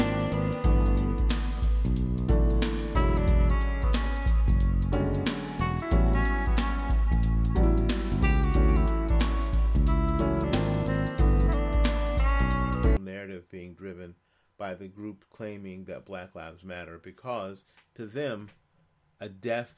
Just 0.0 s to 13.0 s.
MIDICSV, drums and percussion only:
0, 0, Header, 1, 2, 480
1, 0, Start_track
1, 0, Tempo, 659341
1, 467, Time_signature, 4, 2, 24, 8
1, 9440, End_track
2, 0, Start_track
2, 0, Title_t, "Drums"
2, 146, Note_on_c, 9, 42, 49
2, 218, Note_off_c, 9, 42, 0
2, 232, Note_on_c, 9, 42, 67
2, 305, Note_off_c, 9, 42, 0
2, 382, Note_on_c, 9, 42, 57
2, 455, Note_off_c, 9, 42, 0
2, 466, Note_on_c, 9, 42, 81
2, 467, Note_on_c, 9, 36, 119
2, 539, Note_off_c, 9, 42, 0
2, 540, Note_off_c, 9, 36, 0
2, 625, Note_on_c, 9, 42, 46
2, 698, Note_off_c, 9, 42, 0
2, 709, Note_on_c, 9, 42, 72
2, 782, Note_off_c, 9, 42, 0
2, 860, Note_on_c, 9, 42, 46
2, 869, Note_on_c, 9, 36, 77
2, 933, Note_off_c, 9, 42, 0
2, 942, Note_off_c, 9, 36, 0
2, 943, Note_on_c, 9, 42, 88
2, 949, Note_on_c, 9, 38, 103
2, 1016, Note_off_c, 9, 42, 0
2, 1022, Note_off_c, 9, 38, 0
2, 1106, Note_on_c, 9, 42, 46
2, 1179, Note_off_c, 9, 42, 0
2, 1180, Note_on_c, 9, 36, 83
2, 1188, Note_on_c, 9, 42, 72
2, 1253, Note_off_c, 9, 36, 0
2, 1261, Note_off_c, 9, 42, 0
2, 1349, Note_on_c, 9, 42, 48
2, 1422, Note_off_c, 9, 42, 0
2, 1430, Note_on_c, 9, 42, 78
2, 1503, Note_off_c, 9, 42, 0
2, 1587, Note_on_c, 9, 42, 49
2, 1659, Note_off_c, 9, 42, 0
2, 1665, Note_on_c, 9, 42, 73
2, 1668, Note_on_c, 9, 36, 102
2, 1738, Note_off_c, 9, 42, 0
2, 1741, Note_off_c, 9, 36, 0
2, 1822, Note_on_c, 9, 42, 50
2, 1895, Note_off_c, 9, 42, 0
2, 1906, Note_on_c, 9, 42, 94
2, 1909, Note_on_c, 9, 38, 102
2, 1979, Note_off_c, 9, 42, 0
2, 1982, Note_off_c, 9, 38, 0
2, 2064, Note_on_c, 9, 42, 47
2, 2137, Note_off_c, 9, 42, 0
2, 2146, Note_on_c, 9, 36, 84
2, 2151, Note_on_c, 9, 42, 69
2, 2219, Note_off_c, 9, 36, 0
2, 2224, Note_off_c, 9, 42, 0
2, 2305, Note_on_c, 9, 42, 56
2, 2377, Note_off_c, 9, 42, 0
2, 2385, Note_on_c, 9, 42, 85
2, 2386, Note_on_c, 9, 36, 116
2, 2458, Note_off_c, 9, 42, 0
2, 2459, Note_off_c, 9, 36, 0
2, 2544, Note_on_c, 9, 42, 51
2, 2617, Note_off_c, 9, 42, 0
2, 2631, Note_on_c, 9, 42, 65
2, 2703, Note_off_c, 9, 42, 0
2, 2782, Note_on_c, 9, 42, 44
2, 2790, Note_on_c, 9, 36, 77
2, 2854, Note_off_c, 9, 42, 0
2, 2862, Note_off_c, 9, 36, 0
2, 2863, Note_on_c, 9, 42, 91
2, 2869, Note_on_c, 9, 38, 96
2, 2936, Note_off_c, 9, 42, 0
2, 2942, Note_off_c, 9, 38, 0
2, 3028, Note_on_c, 9, 42, 50
2, 3101, Note_off_c, 9, 42, 0
2, 3101, Note_on_c, 9, 36, 89
2, 3110, Note_on_c, 9, 42, 77
2, 3174, Note_off_c, 9, 36, 0
2, 3183, Note_off_c, 9, 42, 0
2, 3260, Note_on_c, 9, 36, 86
2, 3270, Note_on_c, 9, 42, 46
2, 3333, Note_off_c, 9, 36, 0
2, 3343, Note_off_c, 9, 42, 0
2, 3351, Note_on_c, 9, 42, 73
2, 3424, Note_off_c, 9, 42, 0
2, 3510, Note_on_c, 9, 42, 46
2, 3583, Note_off_c, 9, 42, 0
2, 3587, Note_on_c, 9, 42, 72
2, 3660, Note_off_c, 9, 42, 0
2, 3745, Note_on_c, 9, 42, 56
2, 3818, Note_off_c, 9, 42, 0
2, 3830, Note_on_c, 9, 42, 96
2, 3833, Note_on_c, 9, 38, 109
2, 3903, Note_off_c, 9, 42, 0
2, 3906, Note_off_c, 9, 38, 0
2, 3989, Note_on_c, 9, 42, 50
2, 4062, Note_off_c, 9, 42, 0
2, 4073, Note_on_c, 9, 42, 68
2, 4145, Note_off_c, 9, 42, 0
2, 4224, Note_on_c, 9, 42, 53
2, 4297, Note_off_c, 9, 42, 0
2, 4305, Note_on_c, 9, 42, 89
2, 4307, Note_on_c, 9, 36, 123
2, 4378, Note_off_c, 9, 42, 0
2, 4380, Note_off_c, 9, 36, 0
2, 4465, Note_on_c, 9, 42, 50
2, 4538, Note_off_c, 9, 42, 0
2, 4551, Note_on_c, 9, 42, 69
2, 4624, Note_off_c, 9, 42, 0
2, 4703, Note_on_c, 9, 42, 41
2, 4710, Note_on_c, 9, 36, 74
2, 4776, Note_off_c, 9, 42, 0
2, 4783, Note_off_c, 9, 36, 0
2, 4784, Note_on_c, 9, 42, 89
2, 4790, Note_on_c, 9, 38, 97
2, 4856, Note_off_c, 9, 42, 0
2, 4862, Note_off_c, 9, 38, 0
2, 4946, Note_on_c, 9, 42, 48
2, 5019, Note_off_c, 9, 42, 0
2, 5020, Note_on_c, 9, 36, 83
2, 5027, Note_on_c, 9, 42, 70
2, 5093, Note_off_c, 9, 36, 0
2, 5100, Note_off_c, 9, 42, 0
2, 5178, Note_on_c, 9, 36, 82
2, 5186, Note_on_c, 9, 42, 47
2, 5250, Note_off_c, 9, 36, 0
2, 5259, Note_off_c, 9, 42, 0
2, 5265, Note_on_c, 9, 42, 77
2, 5337, Note_off_c, 9, 42, 0
2, 5422, Note_on_c, 9, 42, 52
2, 5495, Note_off_c, 9, 42, 0
2, 5503, Note_on_c, 9, 42, 74
2, 5507, Note_on_c, 9, 36, 104
2, 5575, Note_off_c, 9, 42, 0
2, 5580, Note_off_c, 9, 36, 0
2, 5660, Note_on_c, 9, 42, 53
2, 5733, Note_off_c, 9, 42, 0
2, 5744, Note_on_c, 9, 42, 91
2, 5747, Note_on_c, 9, 38, 99
2, 5816, Note_off_c, 9, 42, 0
2, 5819, Note_off_c, 9, 38, 0
2, 5901, Note_on_c, 9, 42, 48
2, 5974, Note_off_c, 9, 42, 0
2, 5984, Note_on_c, 9, 36, 90
2, 5988, Note_on_c, 9, 42, 70
2, 6056, Note_off_c, 9, 36, 0
2, 6061, Note_off_c, 9, 42, 0
2, 6138, Note_on_c, 9, 42, 54
2, 6211, Note_off_c, 9, 42, 0
2, 6217, Note_on_c, 9, 42, 96
2, 6223, Note_on_c, 9, 36, 116
2, 6290, Note_off_c, 9, 42, 0
2, 6295, Note_off_c, 9, 36, 0
2, 6378, Note_on_c, 9, 42, 50
2, 6451, Note_off_c, 9, 42, 0
2, 6462, Note_on_c, 9, 42, 68
2, 6535, Note_off_c, 9, 42, 0
2, 6613, Note_on_c, 9, 42, 43
2, 6626, Note_on_c, 9, 36, 87
2, 6686, Note_off_c, 9, 42, 0
2, 6697, Note_on_c, 9, 42, 95
2, 6699, Note_off_c, 9, 36, 0
2, 6703, Note_on_c, 9, 38, 94
2, 6770, Note_off_c, 9, 42, 0
2, 6776, Note_off_c, 9, 38, 0
2, 6860, Note_on_c, 9, 42, 47
2, 6933, Note_off_c, 9, 42, 0
2, 6937, Note_on_c, 9, 36, 83
2, 6942, Note_on_c, 9, 42, 76
2, 7010, Note_off_c, 9, 36, 0
2, 7015, Note_off_c, 9, 42, 0
2, 7096, Note_on_c, 9, 36, 83
2, 7103, Note_on_c, 9, 42, 48
2, 7168, Note_off_c, 9, 36, 0
2, 7175, Note_off_c, 9, 42, 0
2, 7183, Note_on_c, 9, 42, 76
2, 7256, Note_off_c, 9, 42, 0
2, 7342, Note_on_c, 9, 42, 49
2, 7415, Note_off_c, 9, 42, 0
2, 7419, Note_on_c, 9, 42, 73
2, 7491, Note_off_c, 9, 42, 0
2, 7577, Note_on_c, 9, 42, 57
2, 7650, Note_off_c, 9, 42, 0
2, 7664, Note_on_c, 9, 42, 87
2, 7667, Note_on_c, 9, 38, 100
2, 7737, Note_off_c, 9, 42, 0
2, 7740, Note_off_c, 9, 38, 0
2, 7821, Note_on_c, 9, 42, 48
2, 7894, Note_off_c, 9, 42, 0
2, 7908, Note_on_c, 9, 42, 66
2, 7981, Note_off_c, 9, 42, 0
2, 8056, Note_on_c, 9, 42, 55
2, 8129, Note_off_c, 9, 42, 0
2, 8141, Note_on_c, 9, 42, 90
2, 8145, Note_on_c, 9, 36, 117
2, 8214, Note_off_c, 9, 42, 0
2, 8218, Note_off_c, 9, 36, 0
2, 8299, Note_on_c, 9, 42, 49
2, 8372, Note_off_c, 9, 42, 0
2, 8387, Note_on_c, 9, 42, 73
2, 8460, Note_off_c, 9, 42, 0
2, 8537, Note_on_c, 9, 42, 41
2, 8549, Note_on_c, 9, 36, 85
2, 8610, Note_off_c, 9, 42, 0
2, 8621, Note_off_c, 9, 36, 0
2, 8621, Note_on_c, 9, 42, 82
2, 8627, Note_on_c, 9, 38, 100
2, 8693, Note_off_c, 9, 42, 0
2, 8700, Note_off_c, 9, 38, 0
2, 8784, Note_on_c, 9, 42, 46
2, 8857, Note_off_c, 9, 42, 0
2, 8860, Note_on_c, 9, 36, 83
2, 8866, Note_on_c, 9, 42, 73
2, 8933, Note_off_c, 9, 36, 0
2, 8939, Note_off_c, 9, 42, 0
2, 9024, Note_on_c, 9, 42, 49
2, 9097, Note_off_c, 9, 42, 0
2, 9105, Note_on_c, 9, 42, 85
2, 9178, Note_off_c, 9, 42, 0
2, 9265, Note_on_c, 9, 42, 49
2, 9337, Note_off_c, 9, 42, 0
2, 9342, Note_on_c, 9, 42, 80
2, 9349, Note_on_c, 9, 36, 105
2, 9415, Note_off_c, 9, 42, 0
2, 9422, Note_off_c, 9, 36, 0
2, 9440, End_track
0, 0, End_of_file